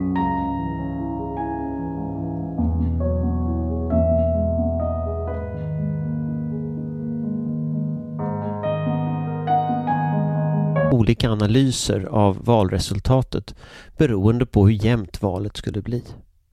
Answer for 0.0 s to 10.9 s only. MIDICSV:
0, 0, Header, 1, 2, 480
1, 0, Start_track
1, 0, Key_signature, 5, "minor"
1, 0, Tempo, 808625
1, 91, Time_signature, 6, 3, 24, 8
1, 1534, Tempo, 890208
1, 2494, Tempo, 960000
1, 4414, Tempo, 847458
1, 5950, End_track
2, 0, Start_track
2, 0, Title_t, "Grand piano"
2, 0, Program_c, 0, 0
2, 0, Control_c, 0, 64, 127
2, 0, Note_on_c, 0, 35, 52
2, 0, Note_on_c, 0, 42, 41
2, 0, Note_on_c, 0, 54, 40
2, 0, Note_on_c, 0, 61, 39
2, 0, Note_on_c, 0, 63, 41
2, 0, Note_on_c, 0, 71, 38
2, 0, Note_on_c, 0, 78, 34
2, 0, Note_on_c, 0, 83, 82
2, 0, Note_on_c, 0, 85, 36
2, 0, Note_on_c, 0, 87, 33
2, 0, Note_on_c, 0, 95, 37
2, 72, Note_off_c, 0, 78, 0
2, 77, Note_off_c, 0, 35, 0
2, 81, Note_off_c, 0, 85, 0
2, 89, Note_off_c, 0, 87, 0
2, 93, Note_on_c, 0, 82, 88
2, 97, Note_off_c, 0, 42, 0
2, 97, Note_off_c, 0, 95, 0
2, 98, Note_off_c, 0, 83, 0
2, 100, Control_c, 0, 64, 0
2, 102, Note_on_c, 0, 37, 54
2, 104, Note_off_c, 0, 54, 0
2, 106, Note_off_c, 0, 61, 0
2, 107, Note_off_c, 0, 63, 0
2, 107, Note_off_c, 0, 71, 0
2, 205, Control_c, 0, 64, 127
2, 226, Note_on_c, 0, 44, 40
2, 343, Note_on_c, 0, 52, 40
2, 408, Note_off_c, 0, 44, 0
2, 465, Note_on_c, 0, 61, 42
2, 527, Note_off_c, 0, 52, 0
2, 583, Note_on_c, 0, 64, 41
2, 647, Note_off_c, 0, 61, 0
2, 703, Note_on_c, 0, 68, 40
2, 765, Note_off_c, 0, 64, 0
2, 805, Note_off_c, 0, 82, 0
2, 811, Note_on_c, 0, 80, 68
2, 818, Note_on_c, 0, 64, 41
2, 883, Note_off_c, 0, 68, 0
2, 941, Note_on_c, 0, 61, 39
2, 999, Note_off_c, 0, 64, 0
2, 1043, Note_off_c, 0, 80, 0
2, 1050, Note_on_c, 0, 52, 40
2, 1120, Note_off_c, 0, 61, 0
2, 1162, Note_on_c, 0, 44, 42
2, 1237, Note_off_c, 0, 52, 0
2, 1275, Note_on_c, 0, 52, 43
2, 1358, Note_off_c, 0, 44, 0
2, 1407, Note_on_c, 0, 44, 39
2, 1480, Note_off_c, 0, 52, 0
2, 1516, Note_off_c, 0, 37, 0
2, 1531, Note_on_c, 0, 40, 57
2, 1535, Note_off_c, 0, 44, 0
2, 1545, Control_c, 0, 64, 0
2, 1640, Control_c, 0, 64, 127
2, 1648, Note_on_c, 0, 47, 39
2, 1760, Note_on_c, 0, 73, 64
2, 1769, Note_on_c, 0, 54, 36
2, 1843, Note_off_c, 0, 47, 0
2, 1882, Note_on_c, 0, 59, 39
2, 1964, Note_off_c, 0, 54, 0
2, 2004, Note_on_c, 0, 64, 38
2, 2081, Note_off_c, 0, 59, 0
2, 2131, Note_on_c, 0, 68, 39
2, 2202, Note_off_c, 0, 64, 0
2, 2232, Note_off_c, 0, 40, 0
2, 2245, Note_on_c, 0, 76, 72
2, 2248, Note_off_c, 0, 73, 0
2, 2251, Note_on_c, 0, 40, 48
2, 2253, Note_off_c, 0, 68, 0
2, 2265, Control_c, 0, 64, 0
2, 2357, Note_on_c, 0, 47, 34
2, 2376, Control_c, 0, 64, 127
2, 2482, Note_on_c, 0, 56, 38
2, 2555, Note_off_c, 0, 47, 0
2, 2602, Note_on_c, 0, 59, 35
2, 2672, Note_off_c, 0, 56, 0
2, 2710, Note_on_c, 0, 75, 65
2, 2714, Note_on_c, 0, 63, 41
2, 2720, Note_off_c, 0, 76, 0
2, 2793, Note_off_c, 0, 59, 0
2, 2840, Note_on_c, 0, 68, 37
2, 2911, Note_off_c, 0, 63, 0
2, 2944, Note_off_c, 0, 40, 0
2, 2949, Note_on_c, 0, 71, 63
2, 2958, Note_off_c, 0, 75, 0
2, 2960, Note_on_c, 0, 44, 43
2, 2964, Note_off_c, 0, 68, 0
2, 2976, Control_c, 0, 64, 0
2, 3081, Note_on_c, 0, 51, 36
2, 3084, Control_c, 0, 64, 127
2, 3204, Note_on_c, 0, 56, 36
2, 3281, Note_off_c, 0, 51, 0
2, 3319, Note_on_c, 0, 58, 34
2, 3403, Note_off_c, 0, 56, 0
2, 3452, Note_on_c, 0, 63, 33
2, 3521, Note_off_c, 0, 58, 0
2, 3567, Note_on_c, 0, 68, 33
2, 3646, Note_off_c, 0, 63, 0
2, 3696, Note_on_c, 0, 63, 34
2, 3762, Note_off_c, 0, 68, 0
2, 3808, Note_on_c, 0, 58, 32
2, 3886, Note_off_c, 0, 63, 0
2, 3929, Note_on_c, 0, 56, 33
2, 4004, Note_off_c, 0, 58, 0
2, 4042, Note_on_c, 0, 51, 32
2, 4128, Note_off_c, 0, 56, 0
2, 4172, Note_off_c, 0, 71, 0
2, 4174, Note_on_c, 0, 56, 34
2, 4246, Note_off_c, 0, 51, 0
2, 4293, Note_on_c, 0, 51, 30
2, 4366, Note_off_c, 0, 56, 0
2, 4390, Note_off_c, 0, 44, 0
2, 4406, Note_on_c, 0, 44, 54
2, 4409, Note_off_c, 0, 51, 0
2, 4425, Control_c, 0, 64, 0
2, 4523, Control_c, 0, 64, 127
2, 4535, Note_on_c, 0, 56, 40
2, 4656, Note_on_c, 0, 75, 68
2, 4666, Note_on_c, 0, 51, 38
2, 4732, Note_off_c, 0, 56, 0
2, 4786, Note_on_c, 0, 59, 36
2, 4858, Note_off_c, 0, 51, 0
2, 4902, Note_on_c, 0, 63, 42
2, 4978, Note_off_c, 0, 59, 0
2, 5016, Note_on_c, 0, 70, 38
2, 5096, Note_off_c, 0, 63, 0
2, 5132, Note_on_c, 0, 78, 78
2, 5142, Note_off_c, 0, 75, 0
2, 5143, Note_on_c, 0, 63, 43
2, 5211, Note_off_c, 0, 70, 0
2, 5254, Note_on_c, 0, 59, 39
2, 5332, Note_off_c, 0, 63, 0
2, 5359, Note_on_c, 0, 80, 72
2, 5369, Note_on_c, 0, 51, 42
2, 5374, Note_off_c, 0, 78, 0
2, 5446, Note_off_c, 0, 59, 0
2, 5499, Note_on_c, 0, 56, 43
2, 5563, Note_off_c, 0, 51, 0
2, 5629, Note_on_c, 0, 51, 38
2, 5687, Note_off_c, 0, 56, 0
2, 5731, Note_on_c, 0, 56, 37
2, 5812, Note_off_c, 0, 51, 0
2, 5827, Note_off_c, 0, 44, 0
2, 5843, Note_off_c, 0, 80, 0
2, 5852, Note_off_c, 0, 56, 0
2, 5860, Note_on_c, 0, 73, 72
2, 5863, Control_c, 0, 64, 0
2, 5868, Note_on_c, 0, 39, 54
2, 5950, Note_off_c, 0, 39, 0
2, 5950, Note_off_c, 0, 73, 0
2, 5950, End_track
0, 0, End_of_file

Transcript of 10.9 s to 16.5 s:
olika analyser av valresultatet beroende på hur jämnt valet skulle bli.